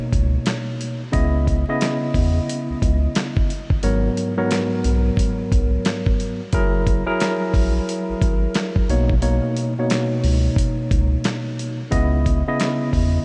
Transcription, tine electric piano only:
0.00 1.01 B2 loud
0.00 1.01 A#3 medium
0.00 1.01 D#4 medium
0.00 1.01 C#5 loud
1.12 1.63 C#3 medium
1.12 1.63 B3 medium
1.12 1.63 E4 medium
1.12 1.63 D#5 loud
1.69 3.50 C#3 medium
1.69 3.51 B3 medium
1.69 3.51 E4 medium
1.69 3.51 D#5 loud
3.83 4.33 G#2 medium
3.83 4.33 F#3 medium
3.83 4.33 B3 medium
3.83 4.33 A#4 medium
3.83 4.33 C#5 loud
4.37 6.39 G#2 medium
4.37 6.39 F#3 loud
4.37 6.39 B3 loud
4.37 6.39 A#4 medium
4.37 6.40 C#5 loud
6.53 7.03 F#3 medium
6.53 7.03 E4 medium
6.53 7.03 G#4 medium
6.53 7.03 A#4 loud
7.06 8.88 F#3 medium
7.06 8.88 E4 medium
7.06 8.88 G#4 medium
7.06 8.88 A#4 loud
8.89 9.13 B2 loud
8.89 9.13 A#3 medium
8.89 9.13 D#4 medium
8.89 9.13 C#5 loud
9.21 9.72 B2 medium
9.21 9.72 A#3 loud
9.21 9.72 D#4 medium
9.21 9.72 C#5 loud
9.78 11.79 B2 loud
9.78 11.80 A#3 medium
9.78 11.80 D#4 medium
9.78 11.80 C#5 loud
11.90 12.41 C#3 loud
11.90 12.41 B3 loud
11.90 12.42 E4 medium
11.90 12.42 D#5 loud
12.47 13.25 C#3 loud
12.47 13.25 B3 medium
12.47 13.25 E4 medium
12.47 13.25 D#5 loud

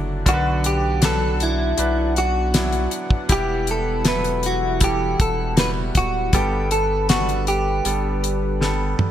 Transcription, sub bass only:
0.00 0.24 F#1 medium
0.26 1.74 B1 loud
1.78 2.88 B1 loud
3.30 5.16 E1 medium
5.20 5.92 E1 loud
5.95 6.31 D1 medium
6.33 7.81 G1 loud
7.85 8.95 G1 loud

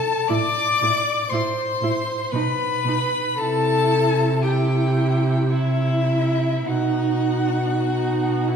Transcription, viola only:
0.29 0.37 E4 medium
0.83 0.91 E4 medium
1.33 1.41 E4 medium
1.83 1.91 E4 medium
2.35 2.43 D#4 medium
2.88 2.96 D#4 medium
3.40 4.41 E4 medium
4.45 5.51 E4 medium
5.54 6.67 E4 medium
6.67 7.73 D#4 medium
7.86 8.49 D#4 medium
8.47 8.56 E4 medium

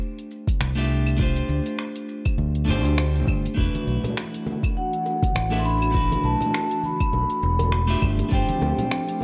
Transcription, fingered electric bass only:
0.60 1.41 C2 medium
1.49 1.59 D2 medium
2.38 2.70 D2 loud
2.68 2.84 G1 loud
2.84 3.27 D2 medium
3.27 3.47 G1 medium
3.57 3.67 E1 loud
3.87 3.97 B1 medium
5.35 6.16 A1 medium
6.24 6.34 B1 medium
7.13 7.23 B1 medium
7.43 7.94 E1 loud
8.02 8.22 G1 loud
8.32 8.42 G1 loud
8.61 8.72 D2 medium

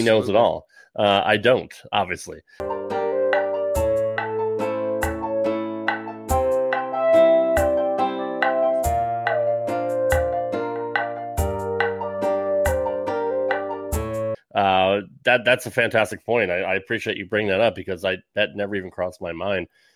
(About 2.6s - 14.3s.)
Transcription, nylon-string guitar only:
2.60 3.71 G2 medium
2.60 2.87 A#3 soft
2.60 2.87 D4 soft
2.60 2.87 G4 medium
2.90 3.72 A#3 soft
2.90 3.72 D4 soft
2.90 3.73 G4 medium
3.75 6.25 A2 medium
4.59 5.42 A3 soft
4.59 5.42 C#4 soft
4.59 5.42 E4 soft
5.44 6.27 A3 medium
5.44 6.27 C#4 soft
5.44 6.27 E4 medium
6.29 8.79 C3 medium
7.13 7.96 G3 medium
7.13 7.96 C4 soft
7.13 7.96 E4 medium
7.98 8.81 G3 soft
7.98 8.81 C4 soft
7.98 8.81 E4 medium
8.84 11.34 A#2 medium
9.67 10.50 A#3 medium
9.67 10.51 D4 soft
9.67 10.51 F4 soft
10.52 11.35 A#3 medium
10.52 11.35 D4 soft
10.52 11.36 F4 medium
11.37 13.88 G2 medium
12.22 13.05 A#3 soft
12.22 13.05 D4 soft
12.22 13.05 G4 medium
13.07 13.90 A#3 soft
13.07 13.90 D4 soft
13.07 13.90 G4 medium
13.94 14.35 A2 medium

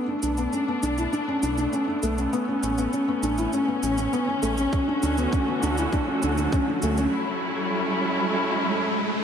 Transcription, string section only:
0.00 4.68 A3 medium
0.00 4.68 B3 medium
0.00 2.30 D4 medium
2.33 7.09 C#4 medium
4.73 7.10 D3 medium
4.73 7.10 A3 medium
4.73 7.10 F#4 medium
7.13 9.23 F#3 medium
7.13 9.23 C#4 medium
7.13 9.23 E4 medium
7.13 9.23 A4 medium

